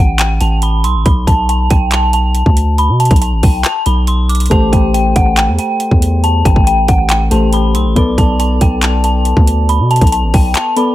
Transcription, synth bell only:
0.00 0.17 F#5 medium
0.19 0.38 G5 medium
0.41 0.60 A5 medium
0.63 0.82 B5 medium
0.84 1.03 C6 medium
1.05 1.25 B5 medium
1.27 1.46 A5 medium
1.49 1.68 A5 medium
1.71 1.90 G5 medium
1.92 2.11 A5 medium
2.14 2.74 A5 medium
2.78 2.97 B5 medium
3.00 3.19 A5 medium
3.22 3.41 A5 medium
3.43 3.62 G5 medium
3.65 3.84 A5 loud
3.86 4.05 B5 medium
4.08 4.27 C6 medium
4.29 4.48 D6 medium
4.51 4.70 A5 medium
4.73 4.92 G5 medium
4.94 5.13 G5 medium
5.16 5.35 F#5 medium
5.37 5.56 G5 medium
5.59 6.20 G5 medium
6.24 6.43 A5 medium
6.45 6.64 G5 medium
6.67 6.86 G5 medium
6.88 7.07 F#5 medium
7.10 7.29 G5 medium
7.31 7.50 A5 medium
7.53 7.72 B5 medium
7.75 7.94 C6 medium
7.96 8.15 B5 medium
8.18 8.37 A5 medium
8.40 8.59 A5 medium
8.61 8.80 G5 medium
8.83 9.02 A5 medium
9.04 9.65 A5 medium
9.69 9.88 B5 medium
9.91 10.10 A5 medium
10.12 10.31 A5 medium
10.34 10.53 G5 medium
10.55 10.74 A5 medium
10.77 10.95 B5 medium

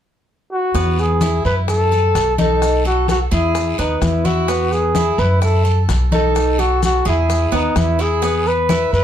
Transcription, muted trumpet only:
0.52 1.01 F#4 loud
1.00 1.45 G#4 medium
1.45 1.56 B4 medium
1.69 2.35 A4 loud
2.40 2.83 A4 loud
2.86 3.08 F#4 medium
3.10 3.20 F#4 medium
3.32 3.76 E4 medium
3.79 4.03 D#4 medium
4.02 4.26 E4 medium
4.25 4.73 F#4 medium
4.72 5.20 G#4 loud
5.19 5.42 B4 medium
5.42 5.82 A4 medium
6.13 6.61 A4 medium
6.59 6.83 F#4 medium
6.84 7.05 F#4 medium
7.08 7.56 E4 medium
7.54 7.78 D#4 medium
7.76 8.03 E4 medium
8.01 8.49 G#4 medium
8.47 8.93 B4 loud
8.94 9.03 B4 loud

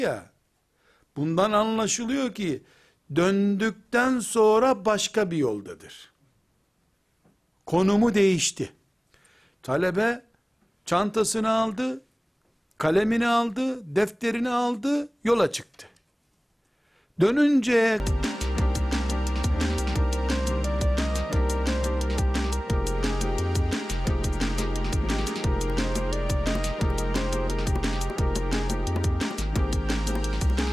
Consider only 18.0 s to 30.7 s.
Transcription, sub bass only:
18.00 18.23 G1 loud
18.41 18.57 C2 loud
18.58 19.43 C2 loud
19.44 19.77 D#2 loud
19.78 19.94 C2 medium
19.96 21.23 C2 loud
21.33 22.60 C2 loud
22.70 23.37 F1 loud
23.38 23.71 F2 loud
23.90 24.05 F1 loud
24.07 24.91 F1 loud
24.93 25.25 G#1 loud
25.44 26.71 F1 loud
26.81 28.08 F1 loud
28.18 28.86 F1 loud
28.87 29.20 F2 loud
29.38 29.54 G#1 loud
29.56 30.40 G#1 loud
30.41 30.73 C2 loud

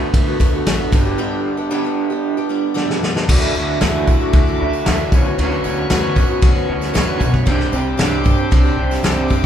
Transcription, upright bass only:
0.14 0.35 D2 loud
0.40 0.61 D2 medium
0.66 0.87 A1 medium
0.93 1.14 G1 medium
3.29 3.51 D2 medium
3.55 3.77 D2 medium
3.82 4.03 D2 medium
4.08 4.29 A2 medium
4.33 4.55 D2 loud
4.61 4.82 D2 medium
4.87 5.09 D2 medium
5.12 5.34 D2 medium
5.39 5.60 D2 loud
5.65 5.86 D2 medium
5.90 6.12 D2 loud
6.17 6.38 A2 medium
6.42 6.64 D2 medium
6.69 6.91 D2 medium
6.96 7.17 D2 medium
7.21 7.43 B1 medium
7.47 7.69 C2 medium
7.73 7.95 C2 medium
7.99 8.21 C2 loud
8.26 8.48 G2 medium
8.52 8.74 C2 medium
8.77 8.99 C2 medium
9.03 9.25 C2 medium
9.31 9.46 F#1 medium

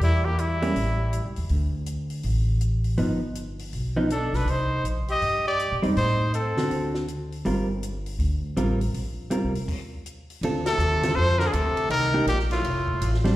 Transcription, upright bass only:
0.00 0.71 E2 medium
0.75 1.21 A1 medium
1.25 1.37 C#2 medium
1.38 1.49 D#2 medium
1.50 2.21 D2 medium
2.24 2.95 A1 medium
2.99 3.69 G1 medium
3.73 4.30 B1 medium
4.33 4.44 B1 medium
4.45 4.81 C2 medium
4.84 5.19 A#1 medium
5.22 5.68 G2 medium
5.72 5.83 A#2 medium
5.85 5.96 E2 medium
5.97 6.54 A2 medium
6.57 muted upright bass stroke soft
6.71 7.42 D2 medium
7.45 8.16 G1 medium
8.19 8.54 D2 medium
8.56 8.91 A1 medium
8.94 9.40 A#1 medium
9.44 9.55 C2 medium
9.56 9.68 D2 medium
10.41 10.78 D2 medium
10.78 11.15 D#2 medium
11.17 11.53 F2 medium
11.54 11.89 D2 medium
11.89 12.26 C2 medium
12.26 12.62 A#1 medium
12.62 12.99 F1 medium
13.01 13.36 A1 medium

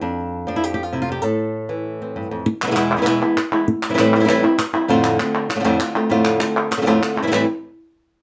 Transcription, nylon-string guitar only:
0.01 1.22 F2 medium
0.01 0.47 D4 medium
0.47 1.21 F3 medium
0.47 0.86 D4 medium
0.56 0.64 E4 medium
0.64 0.73 G4 medium
0.74 0.83 G4 medium
0.83 0.93 F4 loud
0.93 1.21 C3 medium
0.93 1.01 E4 loud
1.02 1.11 F4 medium
1.09 1.22 D4 medium
1.09 1.22 G4 medium
1.22 2.45 A2 medium
1.22 2.44 A4 loud
1.69 2.43 E3 medium
2.02 2.44 C4 soft
2.16 2.31 G2 medium
2.31 2.46 F2 medium
2.46 muted nylon-string guitar stroke medium
2.62 2.65 B2 medium
2.62 2.66 E3 medium
2.62 2.66 G#3 medium
2.62 2.66 B3 medium
2.62 2.67 E4 medium
2.66 2.70 B2 medium
2.66 2.70 E3 medium
2.66 2.71 G#3 medium
2.66 2.71 B3 medium
2.66 2.71 E4 medium
2.71 2.75 B2 medium
2.71 2.75 E3 medium
2.71 2.75 G#3 medium
2.71 2.75 B3 medium
2.71 2.76 E4 medium
2.75 3.05 E2 medium
2.75 2.95 B2 medium
2.75 2.96 E3 medium
2.75 2.97 G#3 loud
2.75 2.97 B3 loud
2.75 2.97 E4 loud
2.97 3.01 B2 medium
2.97 3.01 E3 medium
2.97 3.01 G#3 medium
2.97 3.01 B3 medium
2.97 3.02 E4 medium
3.02 3.05 B2 medium
3.02 3.05 E3 medium
3.02 3.06 G#3 medium
3.02 3.06 B3 medium
3.02 3.06 E4 medium
3.06 3.21 E2 loud
3.06 3.21 B2 loud
3.06 3.21 E3 loud
3.06 3.21 G#3 medium
3.06 3.21 B3 loud
3.06 3.20 E4 loud
3.21 3.36 E3 soft
3.21 3.36 G#3 medium
3.21 3.36 B3 medium
3.21 3.36 E4 medium
3.37 muted nylon-string guitar stroke medium
3.52 3.67 E3 soft
3.52 3.67 G#3 medium
3.52 3.67 B3 soft
3.52 3.66 E4 medium
3.68 muted nylon-string guitar stroke medium
3.90 3.93 E3 medium
3.90 3.93 G3 medium
3.90 3.94 C4 medium
3.90 3.94 E4 medium
3.94 3.98 E3 medium
3.94 3.98 G3 medium
3.94 3.98 C4 medium
3.94 3.98 E4 medium
3.98 4.28 A2 medium
3.98 4.14 E3 loud
3.98 4.15 G3 loud
3.98 4.15 C4 medium
3.98 4.15 E4 loud
4.16 4.19 E3 medium
4.16 4.19 G3 medium
4.16 4.19 C4 medium
4.16 4.20 E4 medium
4.20 4.23 E3 medium
4.20 4.24 G3 medium
4.20 4.24 C4 medium
4.20 4.25 E4 medium
4.24 4.28 E3 medium
4.24 4.28 G3 medium
4.24 4.29 C4 medium
4.24 4.29 E4 medium
4.29 4.43 A2 medium
4.29 4.43 E3 medium
4.29 4.43 G3 loud
4.29 4.43 C4 loud
4.29 4.42 E4 loud
4.43 4.58 G3 medium
4.43 4.58 C4 medium
4.43 4.58 E4 medium
4.58 muted nylon-string guitar stroke medium
4.73 4.89 G3 soft
4.73 4.88 C4 medium
4.73 4.88 E4 medium
4.88 5.18 F2 loud
4.88 5.18 A2 medium
4.88 5.19 D3 loud
4.88 5.19 A3 loud
4.88 5.18 C4 loud
4.88 5.18 F4 loud
5.19 5.49 D3 medium
5.19 5.49 A3 medium
5.19 5.49 C4 medium
5.19 5.49 F4 medium
5.49 muted nylon-string guitar stroke medium
5.55 5.59 A2 medium
5.55 5.59 D3 medium
5.55 5.59 A3 medium
5.55 5.59 C4 medium
5.55 5.60 F4 medium
5.60 5.63 A2 medium
5.60 5.64 D3 medium
5.60 5.63 A3 medium
5.60 5.64 C4 medium
5.60 5.64 F4 medium
5.64 5.79 F2 loud
5.64 5.79 A2 medium
5.64 5.78 D3 loud
5.64 5.79 A3 medium
5.64 5.79 C4 loud
5.64 5.80 F4 loud
5.79 5.94 D3 medium
5.79 5.95 A3 medium
5.79 5.95 C4 medium
5.79 5.94 F4 medium
5.95 6.09 D3 soft
5.95 6.10 A3 medium
5.95 6.10 C4 medium
5.95 6.10 F4 medium
6.09 6.40 F2 medium
6.09 6.40 A2 loud
6.09 6.40 D3 medium
6.09 6.40 A3 medium
6.09 6.40 C4 loud
6.09 6.39 F4 loud
6.40 6.70 D3 medium
6.40 6.71 A3 medium
6.40 6.70 C4 medium
6.40 6.70 F4 medium
6.71 muted nylon-string guitar stroke medium
6.77 6.81 A2 medium
6.77 6.81 D3 medium
6.77 6.81 A3 medium
6.77 6.81 C4 medium
6.77 6.82 F4 medium
6.82 6.86 A2 medium
6.82 6.86 D3 medium
6.82 6.86 A3 medium
6.82 6.86 C4 medium
6.82 6.86 F4 medium
6.86 7.01 F2 medium
6.86 7.01 A2 medium
6.86 7.00 D3 medium
6.86 7.00 A3 loud
6.86 7.01 C4 loud
6.86 7.01 F4 loud
7.01 7.16 D3 medium
7.01 7.16 A3 medium
7.01 7.16 C4 medium
7.01 7.15 F4 medium
7.16 7.22 D3 soft
7.16 7.22 A3 soft
7.16 7.22 C4 soft
7.16 7.23 F4 medium
7.22 7.26 E3 medium
7.22 7.26 G3 medium
7.22 7.27 C4 medium
7.22 7.27 E4 medium
7.27 7.30 E3 medium
7.27 7.31 G3 medium
7.27 7.31 C4 medium
7.27 7.31 E4 medium
7.32 7.44 A2 medium
7.32 7.44 E3 loud
7.32 7.44 G3 medium
7.32 7.44 C4 loud
7.32 7.44 E4 loud

